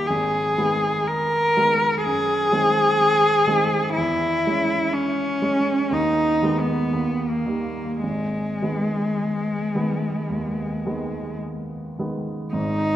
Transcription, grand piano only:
0.10 G#1
0.58 D#3 G#3 B3
1.57 D#3 G#3 B3
2.05 F#2
2.52 D#3 G#3 C4
3.47 D#3 G#3 C4
3.97 E2
4.47 G#3 C#4
5.42 G#3 C#4
5.91 D#2
6.42 D#3 G#3 B3
6.93 D#2
7.46 D#3 G3 A#3
8.03 G#1
8.62 D#3 G#3 B3
9.75 D#3 G#3 B3
10.30 D#2
10.86 D#3 G#3 B3
11.99 D#3 G#3 B3
12.53 G#1 G#2

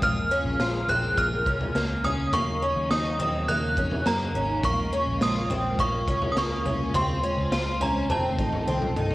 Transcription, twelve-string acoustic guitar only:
0.02 A#3
0.31 C#4
0.60 F4
0.89 C4
1.18 A#3
1.47 C#4
1.76 A#3
2.04 C#4
2.33 A#3
2.62 C#4
2.91 D#4
3.20 C4
3.49 A#3
3.78 C#4
4.06 A#3
4.35 C#4
4.64 A#3
4.93 C#4
5.22 F4
5.51 C4
5.79 A#3
6.08 C#4
6.37 A#3
6.66 C#4
6.95 C4
7.23 C#4
7.52 F4
7.81 C#4
8.10 C4
8.39 D#4
8.68 C4
8.97 D#4

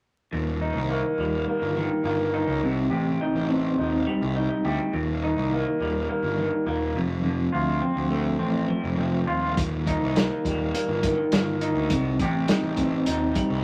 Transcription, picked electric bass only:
0.32 D#1
0.74 C2
1.18 D#1
1.62 G1
2.04 G1
2.47 C#2
2.63 C2
2.91 A1
3.35 A1
3.79 D#1
4.22 C2
4.64 D2
4.93 D#1
5.37 C2
5.80 D#1
6.23 G1
6.66 D#1
6.95 F1
7.54 D2
7.96 D2
8.40 A1
8.83 F1
8.97 F1
9.28 D#1
9.57 D#1
10.01 C2
10.45 D#1
10.88 G1
11.32 G1
11.74 D2
11.91 C2
12.19 A1
12.62 A1
13.07 D#1
13.50 C2

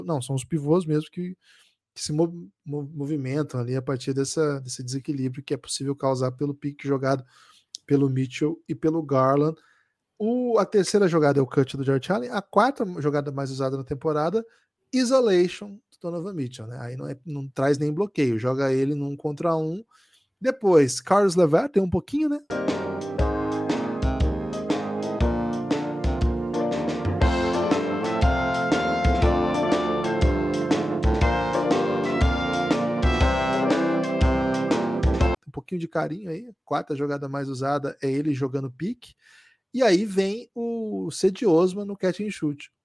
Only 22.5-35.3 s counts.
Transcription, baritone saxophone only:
Already playing: G2
22.68 F#2
23.00 G2
23.19 G#2
23.68 A#2
24.03 C3
24.20 D#2
24.70 G#2
25.03 A2
25.21 A#2
25.71 D3
26.04 C3
26.22 A#2
26.54 A#2
26.72 D#2
27.21 F2
27.72 G2
28.03 A2
28.22 C3
28.71 D#2
29.05 E2
29.22 F2
29.71 D2
30.03 A2
30.22 G2
30.71 G#2
31.04 A2
31.21 A#2
31.71 G2
32.21 F2
32.70 A#2
33.03 B2
33.21 C3
33.70 E3
34.21 C3
34.70 A#2
35.04 A2
35.20 F2

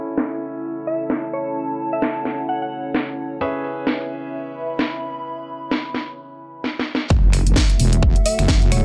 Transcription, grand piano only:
Already playing: C#4 E4 A4 E5
3.41 C#4 G#4 B4 E5

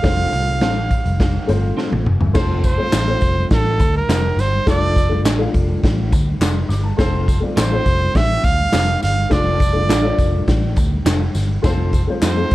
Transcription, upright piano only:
0.03 A3 C4 F4 C5
1.47 A3 C4 F4 C5
2.34 A3 C4 F4 C5
2.77 A3 C4 F4 C5
3.07 A3 C4 F4 C5
4.66 A3 D4 F4 D5
5.09 A3 D4 F4 D5
5.38 A3 D4 F4 F5
6.40 C6
6.69 D6
6.84 A5
6.98 A3 C4 F4 C5
7.40 A3 C4 F4 D5
7.71 A3 C4 F4 C5
9.30 A3 D4 F4 D5
9.73 A3 D4 F4 D5
10.02 A3 D4 F4 C#5
10.10 D5
11.63 A3 C4 F4 C5
12.07 A3 C4 F4 C5
12.36 A3 C4 F4 A4

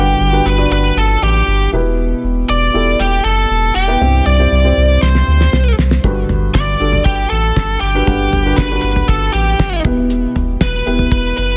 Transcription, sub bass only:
Already playing: G1
0.20 G1
0.45 G1
0.71 G1
0.96 G1
1.22 A1
1.47 G1
1.73 E1
2.24 E1
2.49 E1
2.74 E1
2.99 E1
3.25 F#1
3.50 E1
3.75 E1
4.01 C2
4.26 C2
4.51 C2
4.77 C2
5.02 C2
5.28 D2
5.53 C2
5.78 C2
6.04 G1
6.29 G1
6.55 G1
6.80 G1
7.05 G1
7.31 A1
7.57 G1
7.82 G1
8.08 G1
8.33 G1
8.58 G1
8.83 G1
9.09 G1
9.34 A1
9.60 G1
9.85 E1
10.36 E1
10.61 E1
10.87 E1
11.12 E1
11.38 F#1

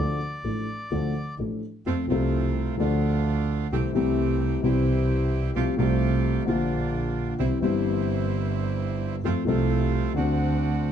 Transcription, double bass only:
Already playing: D2
0.44 A1
0.91 D2
1.38 A1
1.86 F2
2.09 C2
2.79 D2
3.72 C2
3.95 C2
4.64 C2
5.55 C2
5.78 C2
6.47 A#1
7.39 C2
7.62 G1
9.24 F2
9.47 C2
10.15 D2

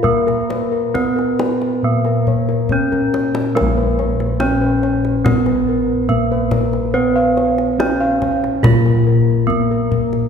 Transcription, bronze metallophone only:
0.04 A#3
0.94 B3
1.85 A#3
2.72 C#4
3.55 A#3
4.40 C#4
5.25 B3
6.09 A#3
6.94 B3
7.80 C#4
8.63 F4
9.47 A#3

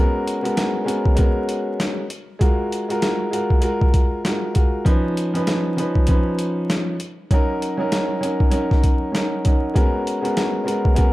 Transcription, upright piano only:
Already playing: G#3 B3 C#4 F#4 A#4
0.42 G#3 B3 C#4 F#4 A#4
0.84 G#3 B3 C#4 F#4 A#4
1.15 G#3 B3 C#4 F#4 A#4
2.39 G#3 F4 F#4 A#4
2.89 G#3 F4 F#4 A#4
3.31 G#3 F4 F#4 A#4
3.61 G#3 F4 F#4 A#4
4.24 G#3 F4 F#4 A#4
4.54 G#3 F4 F#4 A#4
4.85 F3 C#4 D#4 B4
5.34 F3 C#4 D#4 B4
5.77 F3 C#4 D#4 B4
6.08 F3 C#4 D#4 B4
7.31 F#3 C#4 D#4 A#4
7.77 F#3 C#4 D#4 A#4
8.21 F#3 C#4 D#4 A#4
8.50 F#3 C#4 D#4 A#4
9.12 F#3 C#4 D#4 A#4
9.44 F#3 C#4 D#4 A#4
9.74 G#3 B3 C#4 F#4 A#4
10.21 G#3 B3 C#4 F#4 A#4
10.64 G#3 B3 C#4 F#4 A#4
10.95 G#3 B3 C#4 F#4 A#4

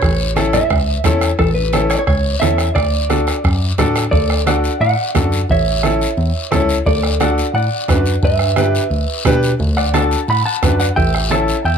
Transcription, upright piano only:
0.36 C#4 E4 A4
1.05 C#4 E4 A4
1.73 C#4 E4 A4
2.41 C#4 E4 A4
3.09 D4 F#4 A4
3.78 D4 F#4 A4
4.46 D4 F#4 A4
5.15 D4 F#4 A4
5.83 C#4 E4 A4
6.51 C#4 E4 A4
7.20 D4 F#4 A4
7.88 D4 F#4 B4
8.57 D4 G4 B4
9.25 D4 G4 B4
9.94 D4 F#4 A4
10.63 D4 F#4 B4
11.31 C#4 E4 A4

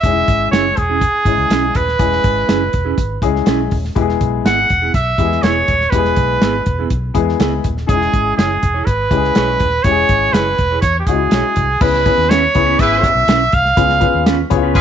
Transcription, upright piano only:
0.05 G#3 C#4 D#4 G#4
0.11 E4
1.26 G#3 C#4 E4 G#4
1.99 G#3 C#4 E4 G#4
3.22 G#3 C#4 E4 G#4
3.95 G#3 B3 E4 G4
4.01 G#4
5.18 G#3 B3 E4 G4
5.24 G#4
5.92 G#3 B3 E4 G4
5.98 G#4
7.14 G#3 B3 E4 G#4
7.87 G#3 C#4 D#4 G#4
7.93 E4
9.10 G#3 C#4 E4 G4
9.17 G#4
9.85 G#3 C#4 E4 G4
9.91 G#4
11.08 G#3 C#4 D#4 F#4
11.14 E4
11.81 B3 C#4 E4 G#4 B4
12.05 B3 C#4 E4 G#4 B4
12.55 B3 C#4 E4 G#4 B4
13.77 B3 C#4 F4 G#4 B4
14.00 B3 C#4 F4 G#4 B4
14.50 B3 C#4 E4 G#4 C#5
14.56 F4

